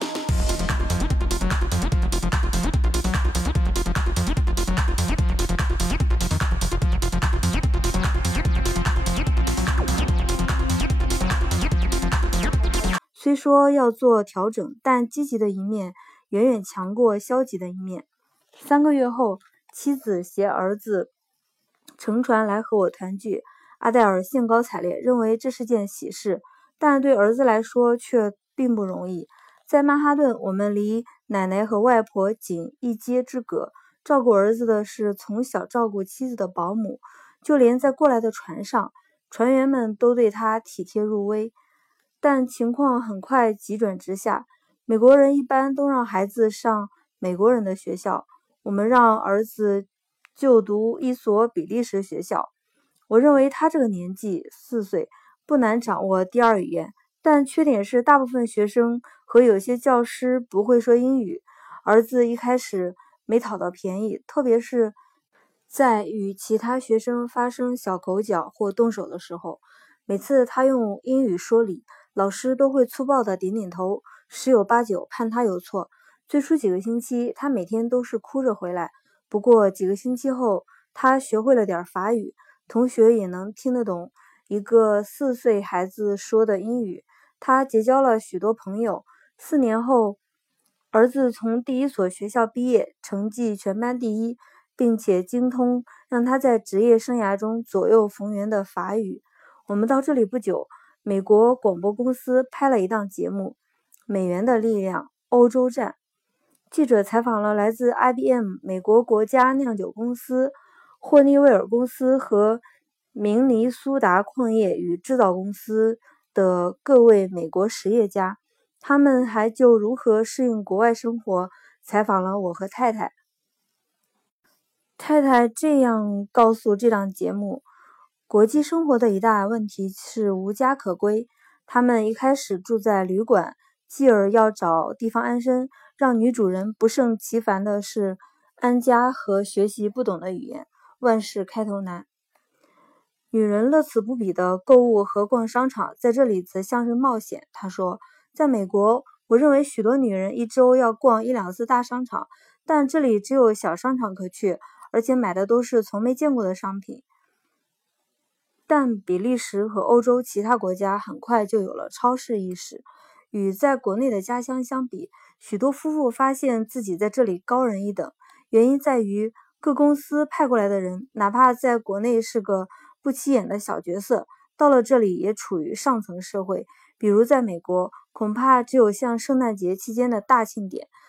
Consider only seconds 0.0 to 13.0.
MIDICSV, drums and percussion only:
0, 0, Header, 1, 2, 480
1, 0, Start_track
1, 0, Key_signature, -1, "major"
1, 0, Tempo, 408163
1, 338, Time_signature, 4, 2, 24, 8
1, 15268, End_track
2, 0, Start_track
2, 0, Title_t, "Drums"
2, 18, Note_on_c, 9, 38, 82
2, 135, Note_off_c, 9, 38, 0
2, 178, Note_on_c, 9, 38, 98
2, 295, Note_off_c, 9, 38, 0
2, 338, Note_on_c, 9, 36, 124
2, 338, Note_on_c, 9, 42, 56
2, 338, Note_on_c, 9, 49, 98
2, 455, Note_off_c, 9, 36, 0
2, 455, Note_off_c, 9, 42, 0
2, 455, Note_off_c, 9, 49, 0
2, 458, Note_on_c, 9, 42, 28
2, 576, Note_off_c, 9, 42, 0
2, 578, Note_on_c, 9, 46, 108
2, 695, Note_off_c, 9, 46, 0
2, 698, Note_on_c, 9, 42, 55
2, 816, Note_off_c, 9, 42, 0
2, 817, Note_on_c, 9, 36, 115
2, 818, Note_on_c, 9, 39, 127
2, 818, Note_on_c, 9, 42, 55
2, 935, Note_off_c, 9, 36, 0
2, 936, Note_off_c, 9, 39, 0
2, 936, Note_off_c, 9, 42, 0
2, 938, Note_on_c, 9, 42, 28
2, 1056, Note_off_c, 9, 42, 0
2, 1058, Note_on_c, 9, 46, 105
2, 1176, Note_off_c, 9, 46, 0
2, 1178, Note_on_c, 9, 42, 57
2, 1296, Note_off_c, 9, 42, 0
2, 1297, Note_on_c, 9, 36, 120
2, 1298, Note_on_c, 9, 42, 56
2, 1415, Note_off_c, 9, 36, 0
2, 1416, Note_off_c, 9, 42, 0
2, 1418, Note_on_c, 9, 42, 28
2, 1536, Note_off_c, 9, 42, 0
2, 1538, Note_on_c, 9, 46, 112
2, 1655, Note_off_c, 9, 46, 0
2, 1658, Note_on_c, 9, 42, 51
2, 1775, Note_off_c, 9, 42, 0
2, 1778, Note_on_c, 9, 36, 121
2, 1778, Note_on_c, 9, 39, 126
2, 1778, Note_on_c, 9, 42, 55
2, 1895, Note_off_c, 9, 36, 0
2, 1895, Note_off_c, 9, 39, 0
2, 1895, Note_off_c, 9, 42, 0
2, 1897, Note_on_c, 9, 42, 30
2, 2015, Note_off_c, 9, 42, 0
2, 2017, Note_on_c, 9, 46, 111
2, 2135, Note_off_c, 9, 46, 0
2, 2137, Note_on_c, 9, 42, 57
2, 2255, Note_off_c, 9, 42, 0
2, 2257, Note_on_c, 9, 36, 127
2, 2258, Note_on_c, 9, 42, 53
2, 2375, Note_off_c, 9, 36, 0
2, 2375, Note_off_c, 9, 42, 0
2, 2378, Note_on_c, 9, 42, 27
2, 2495, Note_off_c, 9, 42, 0
2, 2497, Note_on_c, 9, 46, 115
2, 2615, Note_off_c, 9, 46, 0
2, 2617, Note_on_c, 9, 42, 51
2, 2735, Note_off_c, 9, 42, 0
2, 2737, Note_on_c, 9, 36, 121
2, 2737, Note_on_c, 9, 39, 127
2, 2737, Note_on_c, 9, 42, 55
2, 2855, Note_off_c, 9, 36, 0
2, 2855, Note_off_c, 9, 39, 0
2, 2855, Note_off_c, 9, 42, 0
2, 2857, Note_on_c, 9, 42, 27
2, 2975, Note_off_c, 9, 42, 0
2, 2977, Note_on_c, 9, 46, 106
2, 3095, Note_off_c, 9, 46, 0
2, 3098, Note_on_c, 9, 42, 53
2, 3215, Note_off_c, 9, 42, 0
2, 3217, Note_on_c, 9, 36, 126
2, 3217, Note_on_c, 9, 42, 54
2, 3335, Note_off_c, 9, 36, 0
2, 3335, Note_off_c, 9, 42, 0
2, 3338, Note_on_c, 9, 42, 27
2, 3455, Note_off_c, 9, 42, 0
2, 3457, Note_on_c, 9, 46, 115
2, 3575, Note_off_c, 9, 46, 0
2, 3578, Note_on_c, 9, 46, 65
2, 3695, Note_off_c, 9, 46, 0
2, 3697, Note_on_c, 9, 36, 121
2, 3697, Note_on_c, 9, 39, 121
2, 3815, Note_off_c, 9, 36, 0
2, 3815, Note_off_c, 9, 39, 0
2, 3818, Note_on_c, 9, 42, 27
2, 3935, Note_off_c, 9, 42, 0
2, 3937, Note_on_c, 9, 46, 115
2, 4055, Note_off_c, 9, 46, 0
2, 4058, Note_on_c, 9, 42, 57
2, 4175, Note_off_c, 9, 42, 0
2, 4178, Note_on_c, 9, 36, 127
2, 4178, Note_on_c, 9, 42, 51
2, 4295, Note_off_c, 9, 36, 0
2, 4295, Note_off_c, 9, 42, 0
2, 4297, Note_on_c, 9, 42, 26
2, 4415, Note_off_c, 9, 42, 0
2, 4417, Note_on_c, 9, 46, 116
2, 4535, Note_off_c, 9, 46, 0
2, 4537, Note_on_c, 9, 42, 49
2, 4655, Note_off_c, 9, 42, 0
2, 4657, Note_on_c, 9, 39, 123
2, 4657, Note_on_c, 9, 42, 51
2, 4658, Note_on_c, 9, 36, 124
2, 4775, Note_off_c, 9, 36, 0
2, 4775, Note_off_c, 9, 39, 0
2, 4775, Note_off_c, 9, 42, 0
2, 4778, Note_on_c, 9, 42, 26
2, 4895, Note_off_c, 9, 42, 0
2, 4897, Note_on_c, 9, 46, 115
2, 5015, Note_off_c, 9, 46, 0
2, 5018, Note_on_c, 9, 42, 53
2, 5135, Note_off_c, 9, 42, 0
2, 5138, Note_on_c, 9, 36, 127
2, 5138, Note_on_c, 9, 42, 51
2, 5255, Note_off_c, 9, 36, 0
2, 5255, Note_off_c, 9, 42, 0
2, 5258, Note_on_c, 9, 42, 26
2, 5375, Note_off_c, 9, 42, 0
2, 5377, Note_on_c, 9, 46, 118
2, 5495, Note_off_c, 9, 46, 0
2, 5498, Note_on_c, 9, 42, 51
2, 5615, Note_off_c, 9, 42, 0
2, 5618, Note_on_c, 9, 36, 127
2, 5618, Note_on_c, 9, 39, 118
2, 5618, Note_on_c, 9, 42, 53
2, 5735, Note_off_c, 9, 36, 0
2, 5735, Note_off_c, 9, 39, 0
2, 5735, Note_off_c, 9, 42, 0
2, 5737, Note_on_c, 9, 42, 28
2, 5855, Note_off_c, 9, 42, 0
2, 5857, Note_on_c, 9, 46, 121
2, 5975, Note_off_c, 9, 46, 0
2, 5977, Note_on_c, 9, 42, 54
2, 6095, Note_off_c, 9, 42, 0
2, 6098, Note_on_c, 9, 36, 124
2, 6098, Note_on_c, 9, 42, 53
2, 6215, Note_off_c, 9, 36, 0
2, 6215, Note_off_c, 9, 42, 0
2, 6218, Note_on_c, 9, 42, 23
2, 6335, Note_off_c, 9, 42, 0
2, 6337, Note_on_c, 9, 46, 113
2, 6455, Note_off_c, 9, 46, 0
2, 6458, Note_on_c, 9, 42, 51
2, 6575, Note_off_c, 9, 42, 0
2, 6578, Note_on_c, 9, 36, 125
2, 6578, Note_on_c, 9, 39, 118
2, 6578, Note_on_c, 9, 42, 53
2, 6695, Note_off_c, 9, 36, 0
2, 6695, Note_off_c, 9, 39, 0
2, 6695, Note_off_c, 9, 42, 0
2, 6698, Note_on_c, 9, 42, 25
2, 6816, Note_off_c, 9, 42, 0
2, 6818, Note_on_c, 9, 46, 117
2, 6935, Note_off_c, 9, 46, 0
2, 6938, Note_on_c, 9, 42, 53
2, 7055, Note_off_c, 9, 42, 0
2, 7058, Note_on_c, 9, 36, 124
2, 7058, Note_on_c, 9, 42, 50
2, 7175, Note_off_c, 9, 36, 0
2, 7176, Note_off_c, 9, 42, 0
2, 7178, Note_on_c, 9, 42, 25
2, 7296, Note_off_c, 9, 42, 0
2, 7298, Note_on_c, 9, 46, 114
2, 7416, Note_off_c, 9, 46, 0
2, 7418, Note_on_c, 9, 46, 63
2, 7535, Note_off_c, 9, 46, 0
2, 7538, Note_on_c, 9, 36, 123
2, 7538, Note_on_c, 9, 39, 117
2, 7655, Note_off_c, 9, 36, 0
2, 7656, Note_off_c, 9, 39, 0
2, 7658, Note_on_c, 9, 42, 27
2, 7775, Note_off_c, 9, 42, 0
2, 7778, Note_on_c, 9, 46, 118
2, 7895, Note_off_c, 9, 46, 0
2, 7898, Note_on_c, 9, 42, 54
2, 8015, Note_off_c, 9, 42, 0
2, 8018, Note_on_c, 9, 36, 118
2, 8018, Note_on_c, 9, 42, 52
2, 8135, Note_off_c, 9, 36, 0
2, 8135, Note_off_c, 9, 42, 0
2, 8138, Note_on_c, 9, 42, 25
2, 8255, Note_off_c, 9, 42, 0
2, 8258, Note_on_c, 9, 46, 111
2, 8375, Note_off_c, 9, 46, 0
2, 8378, Note_on_c, 9, 42, 49
2, 8496, Note_off_c, 9, 42, 0
2, 8498, Note_on_c, 9, 36, 118
2, 8498, Note_on_c, 9, 39, 112
2, 8498, Note_on_c, 9, 42, 50
2, 8615, Note_off_c, 9, 36, 0
2, 8616, Note_off_c, 9, 39, 0
2, 8616, Note_off_c, 9, 42, 0
2, 8618, Note_on_c, 9, 42, 25
2, 8736, Note_off_c, 9, 42, 0
2, 8738, Note_on_c, 9, 46, 104
2, 8856, Note_off_c, 9, 46, 0
2, 8858, Note_on_c, 9, 42, 54
2, 8976, Note_off_c, 9, 42, 0
2, 8978, Note_on_c, 9, 36, 123
2, 8978, Note_on_c, 9, 42, 49
2, 9095, Note_off_c, 9, 36, 0
2, 9096, Note_off_c, 9, 42, 0
2, 9098, Note_on_c, 9, 42, 26
2, 9216, Note_off_c, 9, 42, 0
2, 9218, Note_on_c, 9, 46, 105
2, 9336, Note_off_c, 9, 46, 0
2, 9338, Note_on_c, 9, 42, 50
2, 9456, Note_off_c, 9, 42, 0
2, 9458, Note_on_c, 9, 36, 121
2, 9458, Note_on_c, 9, 39, 116
2, 9458, Note_on_c, 9, 42, 52
2, 9575, Note_off_c, 9, 36, 0
2, 9576, Note_off_c, 9, 39, 0
2, 9576, Note_off_c, 9, 42, 0
2, 9578, Note_on_c, 9, 42, 27
2, 9696, Note_off_c, 9, 42, 0
2, 9698, Note_on_c, 9, 46, 113
2, 9816, Note_off_c, 9, 46, 0
2, 9818, Note_on_c, 9, 42, 51
2, 9936, Note_off_c, 9, 42, 0
2, 9938, Note_on_c, 9, 36, 118
2, 9938, Note_on_c, 9, 42, 51
2, 10055, Note_off_c, 9, 36, 0
2, 10056, Note_off_c, 9, 42, 0
2, 10058, Note_on_c, 9, 42, 26
2, 10176, Note_off_c, 9, 42, 0
2, 10178, Note_on_c, 9, 46, 107
2, 10296, Note_off_c, 9, 46, 0
2, 10298, Note_on_c, 9, 42, 54
2, 10416, Note_off_c, 9, 42, 0
2, 10418, Note_on_c, 9, 36, 110
2, 10418, Note_on_c, 9, 39, 112
2, 10418, Note_on_c, 9, 42, 56
2, 10535, Note_off_c, 9, 36, 0
2, 10536, Note_off_c, 9, 39, 0
2, 10536, Note_off_c, 9, 42, 0
2, 10538, Note_on_c, 9, 42, 27
2, 10656, Note_off_c, 9, 42, 0
2, 10658, Note_on_c, 9, 46, 102
2, 10776, Note_off_c, 9, 46, 0
2, 10778, Note_on_c, 9, 42, 54
2, 10895, Note_off_c, 9, 42, 0
2, 10898, Note_on_c, 9, 36, 119
2, 10898, Note_on_c, 9, 42, 52
2, 11015, Note_off_c, 9, 36, 0
2, 11015, Note_off_c, 9, 42, 0
2, 11018, Note_on_c, 9, 42, 26
2, 11136, Note_off_c, 9, 42, 0
2, 11138, Note_on_c, 9, 46, 104
2, 11256, Note_off_c, 9, 46, 0
2, 11258, Note_on_c, 9, 46, 59
2, 11376, Note_off_c, 9, 46, 0
2, 11378, Note_on_c, 9, 36, 113
2, 11378, Note_on_c, 9, 39, 115
2, 11378, Note_on_c, 9, 42, 54
2, 11496, Note_off_c, 9, 36, 0
2, 11496, Note_off_c, 9, 39, 0
2, 11496, Note_off_c, 9, 42, 0
2, 11498, Note_on_c, 9, 42, 28
2, 11616, Note_off_c, 9, 42, 0
2, 11618, Note_on_c, 9, 46, 110
2, 11736, Note_off_c, 9, 46, 0
2, 11738, Note_on_c, 9, 42, 55
2, 11856, Note_off_c, 9, 42, 0
2, 11858, Note_on_c, 9, 36, 117
2, 11858, Note_on_c, 9, 42, 52
2, 11975, Note_off_c, 9, 36, 0
2, 11976, Note_off_c, 9, 42, 0
2, 11978, Note_on_c, 9, 42, 26
2, 12096, Note_off_c, 9, 42, 0
2, 12098, Note_on_c, 9, 46, 104
2, 12215, Note_off_c, 9, 46, 0
2, 12218, Note_on_c, 9, 42, 53
2, 12336, Note_off_c, 9, 42, 0
2, 12338, Note_on_c, 9, 36, 114
2, 12338, Note_on_c, 9, 39, 118
2, 12338, Note_on_c, 9, 42, 55
2, 12455, Note_off_c, 9, 36, 0
2, 12456, Note_off_c, 9, 39, 0
2, 12456, Note_off_c, 9, 42, 0
2, 12458, Note_on_c, 9, 42, 28
2, 12576, Note_off_c, 9, 42, 0
2, 12578, Note_on_c, 9, 46, 100
2, 12696, Note_off_c, 9, 46, 0
2, 12698, Note_on_c, 9, 42, 56
2, 12816, Note_off_c, 9, 42, 0
2, 12818, Note_on_c, 9, 36, 117
2, 12818, Note_on_c, 9, 42, 55
2, 12936, Note_off_c, 9, 36, 0
2, 12936, Note_off_c, 9, 42, 0
2, 12938, Note_on_c, 9, 42, 27
2, 13056, Note_off_c, 9, 42, 0
2, 13058, Note_on_c, 9, 46, 107
2, 13176, Note_off_c, 9, 46, 0
2, 13178, Note_on_c, 9, 42, 52
2, 13296, Note_off_c, 9, 42, 0
2, 13298, Note_on_c, 9, 36, 111
2, 13298, Note_on_c, 9, 39, 115
2, 13298, Note_on_c, 9, 42, 56
2, 13415, Note_off_c, 9, 36, 0
2, 13416, Note_off_c, 9, 39, 0
2, 13416, Note_off_c, 9, 42, 0
2, 13418, Note_on_c, 9, 42, 27
2, 13536, Note_off_c, 9, 42, 0
2, 13538, Note_on_c, 9, 46, 106
2, 13656, Note_off_c, 9, 46, 0
2, 13658, Note_on_c, 9, 42, 58
2, 13776, Note_off_c, 9, 42, 0
2, 13778, Note_on_c, 9, 36, 117
2, 13778, Note_on_c, 9, 42, 54
2, 13895, Note_off_c, 9, 36, 0
2, 13896, Note_off_c, 9, 42, 0
2, 13898, Note_on_c, 9, 42, 28
2, 14016, Note_off_c, 9, 42, 0
2, 14018, Note_on_c, 9, 46, 104
2, 14136, Note_off_c, 9, 46, 0
2, 14138, Note_on_c, 9, 42, 57
2, 14256, Note_off_c, 9, 42, 0
2, 14258, Note_on_c, 9, 36, 116
2, 14258, Note_on_c, 9, 39, 127
2, 14258, Note_on_c, 9, 42, 58
2, 14376, Note_off_c, 9, 36, 0
2, 14376, Note_off_c, 9, 39, 0
2, 14376, Note_off_c, 9, 42, 0
2, 14378, Note_on_c, 9, 42, 30
2, 14496, Note_off_c, 9, 42, 0
2, 14498, Note_on_c, 9, 46, 108
2, 14616, Note_off_c, 9, 46, 0
2, 14618, Note_on_c, 9, 42, 59
2, 14736, Note_off_c, 9, 42, 0
2, 14738, Note_on_c, 9, 36, 119
2, 14738, Note_on_c, 9, 42, 58
2, 14855, Note_off_c, 9, 36, 0
2, 14856, Note_off_c, 9, 42, 0
2, 14858, Note_on_c, 9, 42, 28
2, 14976, Note_off_c, 9, 42, 0
2, 14978, Note_on_c, 9, 46, 105
2, 15096, Note_off_c, 9, 46, 0
2, 15098, Note_on_c, 9, 46, 60
2, 15216, Note_off_c, 9, 46, 0
2, 15218, Note_on_c, 9, 39, 122
2, 15218, Note_on_c, 9, 42, 55
2, 15268, Note_off_c, 9, 39, 0
2, 15268, Note_off_c, 9, 42, 0
2, 15268, End_track
0, 0, End_of_file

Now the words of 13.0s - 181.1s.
虽说要做调整，但积极的一面远远强过消极的一面。三个月后，妻子携儿子乘船来和我团聚，阿黛尔兴高采烈，认为这是件喜事。但对儿子来说却并不容易。在曼哈顿，我们离奶奶和外婆仅一街之隔。照顾儿子的是从小照顾妻子的保姆，就连在过来的船上，船员们都对他体贴入微。但情况很快急转直下，美国人一般都让孩子上美国人的学校，我们让儿子就读一所比利时学校。我认为他这个年纪四岁不难掌握第二语言，但缺点是大部分学生和有些教师不会说英语。儿子一开始。没讨到便宜，特别是在与其他学生发生小口角或动手的时候，每次他用英语说理，老师都会粗暴的点点头，十有八九判他有错。最初几个星期，他每天都是哭着回来。不过几个星期后，他学会了点法语，同学也能听得懂一个四岁孩子说的英语。他结交了许多朋友。四年后。儿子从第一所学校毕业，成绩全班第一，并且精通让他在职业生涯中左右逢源的法语。我们到这里不久，美国广播公司拍了一档节目《美元的力量：欧洲站》。记者采访了来自 IBM 美国国家酿酒公司、霍尼韦尔公司和明尼苏达矿业与制造公司的各位美国实业家。他们还就如何适应国外生活采访了我和太太。太太这样告诉这档节目：国际生活的一大问题是无家可归。他们一开始住在旅馆，继而要找地方安身。让女主人不胜其烦的是安家和学习不懂的语言，万事开头难。女人乐此不彼的购物和逛商场，在这里则像是冒险。她说。在美国，我认为许多女人一周要逛一两次大商场，但这里只有小商场可去，而且买的都是从没见过的商品。但比利时和欧洲其他国家很快就有了超市意识，与在国内的家乡相比，许多夫妇发现自己在这里高人一等。原因在于各公司派过来的人，哪怕在国内是个不起眼的小角色，到了这里也处于上层社会。比如在美国，恐怕只有像圣诞节期间的大庆典，